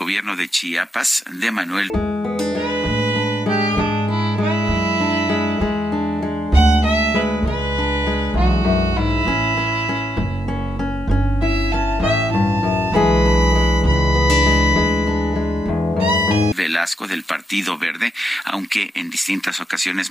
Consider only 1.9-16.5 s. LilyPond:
<<
  \new Staff \with { instrumentName = "Fiddle" } { \time 12/8 \key e \mixolydian \tempo 4. = 66 r4 b'4. g'8 d'8 e'8 e'2~ | e'4 r8 fis''8 e''8 b'8 b'4. fis'4 e'8~ | e'2~ e'8 r4 e''8 a''8 e''8 a''4 | b''4. b''2. r8 b''8 gis''8 | }
  \new Staff \with { instrumentName = "Steel-string acoustic guitar" } { \clef bass \time 12/8 \key e \mixolydian << { gis8 b16 d'16 gis4 d'8 gis8 gis8 d'8 gis4 d'8 gis8 | gis8 d'8 gis4 d'8 gis8 gis8 d'8 gis2 | cis'8 cis'8 cis'4 cis'8 cis'8 cis'8 e'8 cis'2 | <e gis d' gis'>8 d'8 gis4 b16 d'16 gis8 gis8 d'8 gis2 | } \\ { e,4 r8 e,4 r8 e,4 r8 e,4 r8 | e,4 r8 e,4 r8 e,4 r8 e,8 fis,8 gis,8 | a,4 r8 a,4 r8 a,4 r8 a,8 g,8 fis,8 | e,4 r8 e,4 r8 e,4 r8 e,8 fis,8 gis,8 | } >> }
  \new Staff \with { instrumentName = "Upright bass" } { \clef bass \time 12/8 \key e \mixolydian e,4. a,4. gis,4. fis,4. | e,4. d,4. cis,4. b,,4. | a,,4. fis,,4. g,,4. a,,4. | b,,4. cis,4. d,4. e,4. | }
>>